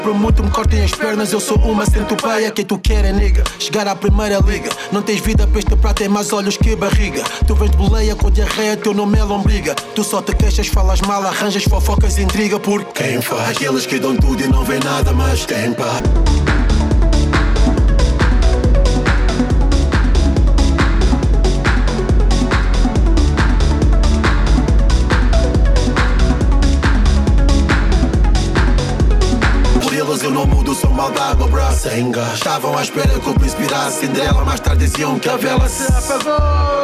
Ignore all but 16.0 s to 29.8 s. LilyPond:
<<
  \new Staff \with { instrumentName = "Synth arpeggio sound" } { \time 4/4 \key fis \minor \tempo 4 = 139 d'16 e'16 d'16 r16 d'16 r16 gis'16 d'16 d'16 e'16 d'16 r16 d'16 r16 gis'16 d'16 | b'16 cis''16 b'16 r16 b'16 r16 e''16 b'16 b'16 cis''16 b'16 r16 b'16 r16 e''16 b'16 | cis'16 cis'16 cis'16 r16 cis'16 r16 fis'16 cis'16 cis'16 cis'16 cis'16 r16 cis'16 r16 fis'16 cis'16 | fis'16 gis'16 fis'16 r16 fis'16 r16 b'16 fis'16 fis'16 gis'16 fis'16 r16 fis'16 r16 b'16 fis'16 |
d'16 e'16 d'16 r16 d'16 r16 gis'16 d'16 d'16 e'16 d'16 r16 d'16 r16 gis'16 d'16 | b'16 cis''16 b'16 r16 b'16 r16 e''16 b'16 b'16 cis''16 b'16 r16 b'16 r16 e''16 b'16 | cis'16 cis'16 cis'16 r16 cis'16 gis16 fis'16 cis'16 cis'16 cis'16 cis'16 r16 cis'16 gis16 fis'16 cis'16 | fis'16 gis'16 fis'16 r16 fis'16 cis'16 b'16 fis'16 fis'16 gis'16 fis'16 r16 fis'16 cis'16 b'16 fis'16 | }
  \new Staff \with { instrumentName = "Analog synth bass" } { \clef bass \time 4/4 \key fis \minor r8 d,8 r8 d,8 r8 d,8 r8 a,,8 | r8 b,,8 r8 b,,8 r8 fis,,8 r8 fis,,8 | r8 cis,8 r8 cis,8 r8 cis,8 r8 b,,8 | r8 fis,,8 r8 fis,,8 r8 fis,,8 r8 e,,8 |
r8 d,8 r8 d,8 r8 d,8 r8 a,,8 | r8 b,,8 r8 b,,8 r8 fis,,8 r8 b,,8 | r8 cis,8 r8 cis,8 r8 cis,8 r8 b,,8 | r8 fis,,8 r8 fis,,8 r8 fis,,8 r8 e,,8 | }
  \new DrumStaff \with { instrumentName = "Drums" } \drummode { \time 4/4 <hh bd>16 hh16 hho16 hh16 <hc hh bd>16 <cgho hh>16 hho16 hh16 <hh bd>16 hh16 hho16 hh16 <hc hh bd>8 hho16 <cgho hh>16 | <hh bd>16 hh16 hho16 hh16 <hc hh bd>16 <cgho hh>16 hho16 hh16 <hh bd>16 hh16 hho16 <cgho hh>16 <hc hh bd>16 hh16 hho16 <cgho hh>16 | <hh bd>16 hh16 hho16 hh16 <hc hh bd>16 <cgho hh>16 hho16 hh16 <hh bd>16 hh16 hho16 hh16 <hc hh bd>8 hho16 <cgho hh>16 | <hh bd>16 hh16 hho16 hh16 <hc hh bd>16 <cgho hh>16 hho16 hh16 <hh bd>16 hh16 hho16 <cgho hh>16 <hc hh bd>16 hh16 hho16 <cgho hh>16 |
<hh bd>16 hh16 hho16 hh16 <hc hh bd>16 <cgho hh>16 hho16 hh16 <hh bd>16 hh16 hho16 hh16 <hc hh bd>8 hho16 <cgho hh>16 | <hh bd>16 hh16 hho16 hh16 <hc hh bd>16 <cgho hh>16 hho16 hh16 <hh bd>16 hh16 hho16 <cgho hh>16 <hc hh bd>16 hh16 hho16 <cgho hh>16 | <hh bd>16 hh16 hho16 hh16 <hc hh bd>16 <cgho hh>16 hho16 hh16 <hh bd>16 hh16 hho16 hh16 <hc hh bd>8 hho16 <cgho hh>16 | <hh bd>16 hh16 hho16 hh16 <hc hh bd>16 <cgho hh>16 hho16 hh16 <hh bd>16 hh16 hho16 <cgho hh>16 <hc hh bd>16 hh16 hho16 <cgho hh>16 | }
>>